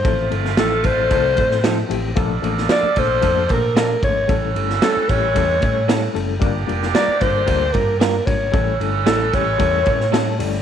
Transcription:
<<
  \new Staff \with { instrumentName = "Alto saxophone" } { \time 4/4 \key a \phrygian \tempo 4 = 113 c''8 r8 a'8 c''2 r8 | r4 d''8 c''4 bes'8 bes'8 cis''8~ | cis''8 r8 a'8 cis''2 r8 | r4 d''8 c''4 bes'8 bes'8 cis''8~ |
cis''8 r8 a'8 cis''2 r8 | }
  \new Staff \with { instrumentName = "Clean electric guitar" } { \time 4/4 \key a \phrygian r4 <f c' e' a'>8 r4. <f c' e' a'>8 r8 | r4 <f bes d' a'>8 r4. <f bes d' a'>8 r8 | r4 <g cis' e' a'>8 r4. <g cis' e' a'>8 r8 | r4 <g d' f' bes'>8 r4. <g d' f' bes'>8 r8 |
r4 <g cis' e' a'>8 r4. <g cis' e' a'>8 r8 | }
  \new Staff \with { instrumentName = "Reed electric piano" } { \time 4/4 \key a \phrygian <f a c' e' a'>8 <f a c' e' a'>8 <f a c' e' a'>8 <f a c' e' a'>8 <f a c' e' a'>8 <f a c' e' a'>8 <f a c' e' a'>8 <f a c' e' g'>8 | <f a bes d' a'>8 <f a bes d' a'>8 <f a bes d' a'>8 <f a bes d' a'>8 <f a bes d' a'>8 <f a bes d' a'>8 <f a bes d' a'>8 <f a bes d' a'>8 | <g a cis' e' a'>8 <g a cis' e' a'>8 <g a cis' e' a'>8 <g a cis' e' g'>8 <g a cis' e' a'>8 <g a cis' e' a'>8 <g a cis' e' a'>8 <g a cis' e' a'>8 | <g bes d' f' bes'>8 <g bes d' f' bes'>8 <g bes d' f' bes'>8 <g bes d' f' bes'>8 <g bes d' f' bes'>8 <g bes d' f' bes'>8 <g bes d' f' bes'>8 <g bes d' f' bes'>8 |
<g a cis' e' a'>8 <g a cis' e' a'>8 <g a cis' e' a'>8 <g a cis' e' g'>8 <g a cis' e' a'>8 <g a cis' e' a'>8 <g a cis' e' a' a''>8 <g a cis' e' a' d''>8 | }
  \new Staff \with { instrumentName = "Saxophone section" } { \time 4/4 \key a \phrygian <c a f'>2.~ <c a f'>8 r8 | <f d' a'>2.~ <f d' a'>8 r8 | <e cis' a'>2.~ <e cis' a'>8 r8 | <d bes g'>2.~ <d bes g'>8 r8 |
<e cis' a'>2.~ <e cis' a'>8 r8 | }
  \new Staff \with { instrumentName = "Fingered electric bass" } { \clef bass \time 4/4 \key a \phrygian a,,8 g,,8 a,,8. a,,16 c,8 a,4 a,,8 | bes,,8 a,,8 r8 bes,,8 f,8 bes,4 gis,,8 | a,,8 g,,8 r8 a,,8 e,8 a,4 fis,,8 | g,,8 f,,8 r8 g,,8 d,8 g,4 gis,,8 |
a,,8 g,,8 a,,8 a,,8 e,8 a,4 g,,8 | }
  \new DrumStaff \with { instrumentName = "Drums" } \drummode { \time 4/4 <bd cymr>8 cymr16 sn16 <cymr sn>8 <bd cymr>8 <bd cymr>8 <bd cymr>16 sn16 <cymr sn>8 cymr8 | <bd cymr>8 cymr16 sn16 <cymr sn>8 <bd cymr>8 <bd cymr>8 <bd cymr>8 <cymr sn>8 <bd cymr>8 | <bd cymr>8 cymr16 sn16 <cymr sn>8 <bd cymr>8 <bd cymr>8 <bd cymr>8 <cymr sn>8 cymr8 | <bd cymr>8 cymr16 sn16 <cymr sn>8 <bd cymr>8 <bd cymr>8 <bd cymr>8 <cymr sn>8 <bd cymr>8 |
<bd cymr>8 cymr8 <cymr sn>8 <bd cymr>8 <bd cymr>8 <bd cymr>16 sn16 <cymr sn>8 <hho cymr>8 | }
>>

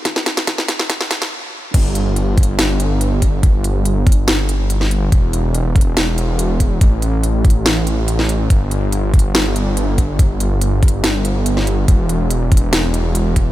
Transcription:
<<
  \new Staff \with { instrumentName = "Detuned saw bass" } { \clef bass \time 4/4 \key e \dorian \tempo 4 = 142 r1 | g,,1~ | g,,1 | e,,1 |
a,,1 | g,,1~ | g,,1 | e,,1 | }
  \new DrumStaff \with { instrumentName = "Drums" } \drummode { \time 4/4 <hh bd sn>16 sn16 <hh sn>16 <hh sn>16 <hh bd sn>16 sn16 <hh sn>16 sn16 <hh bd sn>16 sn16 <hh sn>16 <hh sn>16 r4 | <cymc hh bd>8 hh8 hh8 <hh bd>32 hh16. <hh sn>8 hh8 hh8 <hh bd>8 | <hh bd>8 hh8 hh8 <hh bd>32 hh16. <hh sn>8 hh8 hh16 sn16 hh8 | <hh bd>8 hh8 hh8 <hh bd>32 hh16. <hh sn>8 hh8 hh8 <hh bd>8 |
<hh bd>8 hh8 hh8 <hh bd>32 hh16. <hh sn>8 hh8 hh16 sn16 hh8 | <hh bd>8 hh8 hh8 <hh bd>32 hh16. <hh sn>8 hh8 hh8 <hh bd>8 | <hh bd>8 hh8 hh8 <hh bd>32 hh16. <hh sn>8 hh8 hh16 sn16 hh8 | <hh bd>8 hh8 hh8 <hh bd>32 hh16. <hh sn>8 hh8 hh8 <hh bd>8 | }
>>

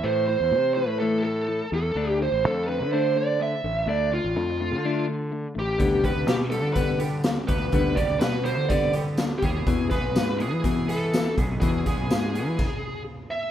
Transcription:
<<
  \new Staff \with { instrumentName = "Lead electric guitar" } { \time 4/4 \key g \mixolydian \tempo 4 = 124 c''8 c''4 b'8 a'8 a'4 a'8~ | a'8 c''8 a'8 b'8 c''8 d''8 e''4 | d''8 f'2 r4 g'8~ | g'8 b'8 g'8 a'8 b'8 r4 b'8~ |
b'8 d''8 b'8 c''8 d''8 r4 gis'8~ | gis'8 b'4 gis'4 a'4 r8 | gis'2. r8 e''8 | }
  \new Staff \with { instrumentName = "Overdriven electric guitar" } { \time 4/4 \key g \mixolydian r1 | r1 | r1 | r8 <d g b g'>8 r8 <d g b g'>8 r8 <d g b g'>8 r8 <d g b g'>8 |
r8 <d g b g'>8 r8 <d g b g'>8 r8 <d g b g'>8 r8 <d g b g'>8 | r8 <e gis b gis'>8 r8 <e gis b gis'>8 r8 <e gis b gis'>8 r8 <e gis b gis'>8 | r8 <e gis b gis'>8 r8 <e gis b gis'>8 r2 | }
  \new Staff \with { instrumentName = "Overdriven electric guitar" } { \clef bass \time 4/4 \key g \mixolydian <a, e a>8 <a, e>8 <a, e>8 <a, e>8 <a, e a>8 <a, e>8 <a, e>8 <a, e>8 | <d a d'>8 <d a>8 <d a>8 <d a>8 <d a d'>8 <d a>8 <d a>8 <d a>8 | <d a d'>8 <d a>8 <d a>8 <d a>8 <d a d'>8 <d a>8 <d a>8 <d a>8 | <d g b>8 <d g>8 <d g>8 <d g>8 <d g b>8 <d g>8 <d g>8 <d g>8 |
<d g b>8 <d g>8 <d g>8 <d g>8 <d g b>8 <d g>8 <d g>8 <d g>8 | <e, b, e>8 <e, b,>8 <e, b,>8 <e, b,>8 <e, b, e>8 <e, b,>8 <e, b,>8 <e, b,>8 | <e, b, e>8 <e, b,>8 <e, b,>8 <e, b,>8 r2 | }
  \new Staff \with { instrumentName = "Fingered electric bass" } { \clef bass \time 4/4 \key g \mixolydian a,8. e,16 c8. a,4.~ a,16 e,8 | d,8. a,,16 f,8. d4.~ d16 a,,8 | d,8. a,,16 f,8. d4.~ d16 a,,8 | d,8. d,16 b,8. d4.~ d16 d,8 |
d,8. d,16 b,8. d4.~ d16 dis,8 | e,8. b,,16 gis,8. e4.~ e16 b,,8 | e,8. b,,16 gis,8. e16 r2 | }
  \new DrumStaff \with { instrumentName = "Drums" } \drummode { \time 4/4 r4 r4 r4 r4 | r4 r4 r4 r4 | r4 r4 r4 r4 | <hh bd>8 <hh bd>8 <hh sn tamb>8 hh8 <hh bd>8 hh8 <hh sn tamb>8 <hh bd>8 |
<hh bd>8 <hh bd>8 <hh sn tamb>8 hh8 <hh bd>8 hh8 <hh sn tamb>8 <hh bd>8 | <hh bd>8 <hh bd sn>8 <hh sn tamb>8 hh8 <hh bd>8 hh8 <hh sn tamb>8 <hh bd>8 | <hh bd>8 <hh bd sn>8 <hh sn tamb>8 hh8 <cymc bd>4 r4 | }
>>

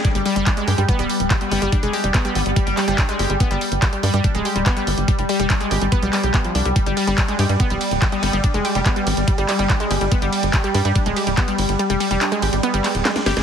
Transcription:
<<
  \new Staff \with { instrumentName = "Wobble bass" } { \time 4/4 \key g \major \tempo 4 = 143 r2. r16 b8. | r4. b16 b16 g4 r4 | r1 | r1 |
r2. r16 b8. | r8. g16 g16 r2 r8. | r1 | r1 | }
  \new Staff \with { instrumentName = "Ambient pad" } { \clef bass \time 4/4 \key g \major g1~ | g1~ | g1~ | g1~ |
g1~ | g1~ | g1~ | g1 | }
  \new Staff \with { instrumentName = "Synth arpeggio sound" } { \clef bass \time 4/4 \key g \major g16 g16 g16 g16 d'16 aes16 g'16 g16 b16 g16 r8 g16 g16 g16 g16 | d'16 aes16 g'16 g16 b16 g16 r8 g16 g16 g16 g16 d'16 aes16 g'16 g16 | b16 g16 r8 g16 g16 g16 g16 d'16 aes16 g'16 g16 b16 g16 r8 | g16 g16 g16 g16 d'16 aes16 g'16 g16 b16 g16 g16 g'16 b16 f16 d'16 g16 |
g16 g16 g16 g16 d'16 aes16 g'16 g16 b16 g16 r8 g16 g16 g16 g16 | d'16 aes16 g'16 g16 b16 g16 r8 g16 g16 g16 g16 d'16 aes16 g'16 g16 | b16 g16 r8 g16 g16 g16 g16 d'16 aes16 g'16 g16 b16 g16 r8 | g16 g16 g16 g16 d'16 aes16 g'16 g16 b16 g16 aes16 r16 aes16 d'16 g'16 aes'16 | }
  \new Staff \with { instrumentName = "Analog synth bass" } { \clef bass \time 4/4 \key g \major r16 g,,16 r16 g,,16 r8 g,16 g,16 r16 d,,16 r16 d,,16 r8 g,,16 g,,16 | r16 f,,16 r16 f,,16 r8 aes,,16 aes,,16 r16 g,,16 r16 g,,16 r8 g,,16 g,,16 | r16 g,,16 r16 g,,16 r8 g,16 g,16 r16 d,,16 r16 d,,16 r8 g,,16 g,,16 | r16 f,,16 r16 f,,16 r8 aes,,16 aes,,16 r16 b,,16 r16 b,,16 r8 c,16 c,16 |
r16 g,,16 r16 g,,16 r8 g,16 g,16 r16 d,,16 r16 d,,16 r8 g,,16 g,,16 | r16 f,,16 r16 f,,16 r8 aes,,16 aes,,16 r16 g,,16 r16 g,,16 r8 g,,16 g,,16 | r16 g,,16 r16 g,,16 r8 g,16 g,16 r16 d,,16 r16 d,,16 r8 g,,16 g,,16 | r16 f,,16 r16 f,,16 r8 aes,,16 aes,,16 r16 g,,16 r16 d,,16 r8 g,,16 g,,16 | }
  \new DrumStaff \with { instrumentName = "Drums" } \drummode { \time 4/4 <hh bd>16 hh16 hho16 hh16 <hc hh bd>16 hh16 hho16 hh16 <hh bd>16 hh16 hho16 hh16 <hc hh bd>16 hh16 hho16 hh16 | <hh bd>16 hh16 hho16 hh16 <hc hh bd>16 hh16 hho16 hh16 <hh bd>16 hh16 <hc hho>16 hh16 <hc hh bd>16 hh16 hho16 hh16 | <hh bd>16 hh16 hho16 hh16 <hc hh bd>16 hh16 hho16 hh16 <hh bd>16 hh16 hho16 hh16 <hc hh bd>16 hh16 hho16 hh16 | <hh bd>16 hh16 hho16 hh16 <hc hh bd>16 hh16 hho16 hh16 <hh bd>16 hh16 <hc hho>16 hh16 <hc hh bd>16 hh16 hho16 hh16 |
<hh bd>16 hh16 <hho cymr>16 hh16 <hc hh bd>16 hh16 <hho cymr>16 hh16 <hh bd>16 hh16 <hho cymr>16 hh16 <hc hh bd>16 hh16 <hho cymr>16 hh16 | <hh bd>16 hh16 <hho cymr>16 hh16 <hc hh bd>16 hh16 <hho cymr>16 hh16 <hh bd>16 hh16 <hc hho cymr>16 hh16 <hc hh bd>16 hh16 <hho cymr>16 hh16 | <hh bd>16 hh16 <hho cymr>16 hh16 <hc hh bd>16 hh16 <hho cymr>16 hh16 <hh bd>16 hh16 <hho cymr>16 hh16 <hc hh bd>16 hh16 <hho cymr>16 hh16 | hh16 hh16 <hho cymr>16 hh16 <hc hh>16 hh16 <hho cymr>16 hh16 hh16 hh16 <hc hho cymr>16 hh16 <hc hh sn>16 <hh sn>16 <hho cymr sn>16 <hh sn>16 | }
>>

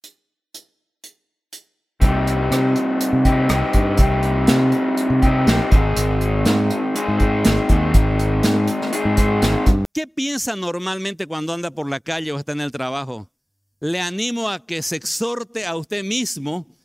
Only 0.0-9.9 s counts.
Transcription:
<<
  \new Staff \with { instrumentName = "Overdriven electric guitar" } { \time 4/4 \key c \minor \tempo 4 = 122 r1 | <c g c' ees' g'>2~ <c g c' ees' g'>8 <c g c' ees' g'>8 <c g c' ees' g'>4 | <c g c' ees' g'>2~ <c g c' ees' g'>8 <c g c' ees' g'>8 <c g c' ees' g'>8 <aes, ees aes c' ees' aes'>8~ | <aes, ees aes c' ees' aes'>2 <aes, ees aes c' ees' aes'>8 <aes, ees aes c' ees' aes'>4 <aes, ees aes c' ees' aes'>8~ |
<aes, ees aes c' ees' aes'>2 <aes, ees aes c' ees' aes'>8 <aes, ees aes c' ees' aes'>4 r8 | }
  \new Staff \with { instrumentName = "Fingered electric bass" } { \clef bass \time 4/4 \key c \minor r1 | c,4 c8 r8. c8. c,16 r16 g,8 | c,4 c8 r8. c8. bes,,16 r16 aes,,8 | aes,,4 aes,8 r8. aes,8. aes,,16 r16 ees,8 |
aes,,4 aes,8 r8. aes,8. aes,,16 r16 g,8 | }
  \new DrumStaff \with { instrumentName = "Drums" } \drummode { \time 4/4 hh4 hh4 hh4 hh4 | <hh bd>8 hh8 <hh ss>8 hh8 hh8 <hh bd>8 <hh ss>8 <hh bd>8 | <hh bd>8 hh8 <hh sn>8 hh8 hh8 <hh bd>8 <hh sn>8 <hh bd>8 | hh8 hh8 <hh sn>8 hh8 hh8 <hh bd>8 <hh sn>8 <hh bd>8 |
<hh bd>8 hh8 <hh sn>8 hh16 sn16 hh8 <hh bd>8 <hh sn>8 <hh bd>8 | }
>>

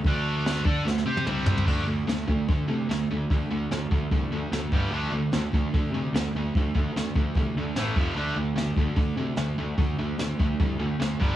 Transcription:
<<
  \new Staff \with { instrumentName = "Distorted electric guitar" } { \clef bass \time 4/4 \key c \mixolydian \tempo 4 = 148 <d a d'>4. <d' a' d''>8 <d a>8 <c' g' c''>8 <c g c'>4 | <d a d'>8 <d a>8 <d a>8 <d a>8 <d a>8 <d a>8 <d a>8 <d a>8 | <d a>8 <d a>8 <d a>8 <d a>8 <d a>8 <d a>8 <d a>8 <g, d g>8 | <d a d'>8 <d a>8 <d a>8 <d a>8 <d a>8 <d a>8 <d a>8 <d a>8 |
<d a>8 <d a>8 <d a>8 <d a>8 <d a>8 <d a>8 <a, e a>8 <f, c f>8 | <d a d'>8 <d a>8 <d a>8 <d a>8 <d a>8 <d a>8 <d a>8 <d a>8 | <d a>8 <d a>8 <d a>8 <d a>8 <d a>8 <d a>8 <d a>8 <g, d g>8 | }
  \new Staff \with { instrumentName = "Picked electric bass" } { \clef bass \time 4/4 \key c \mixolydian d,4. d8 d,8 c8 c,4 | d,8 d,8 d,8 d,8 d8 c8 d,8 d,8 | d,8 d,8 d,8 d,8 c,8 d,8 d,8 g,,8 | d,8 d,8 d,8 d,8 d8 c8 d,8 d,8 |
d,8 d,8 d,8 d,8 c,8 d,8 a,,8 f,,8 | d,8 d,8 d,8 d,8 d8 c8 d,8 d,8 | d,8 d,8 d,8 d,8 c,8 d,8 d,8 g,,8 | }
  \new DrumStaff \with { instrumentName = "Drums" } \drummode { \time 4/4 <hho bd>4 <hho sn>8 bd8 sn16 sn8 tommh16 toml8 tomfh16 tomfh16 | <cymc bd>4 <hho sn>8 bd8 <hho bd>4 <hho sn>4 | <hho bd>4 <hho sn>8 bd8 <hho bd>4 <hho sn>8 bd8 | hho4 <hho sn>8 bd8 <hho bd>4 <hho sn>4 |
<hho bd>8 bd8 <hho sn>8 bd8 <hho bd>4 <hho sn>8 bd8 | hho4 <hho sn>8 bd8 <hho bd>4 <hho sn>4 | <hho bd>4 <hho sn>8 bd8 <hho bd>4 <hho sn>8 bd8 | }
>>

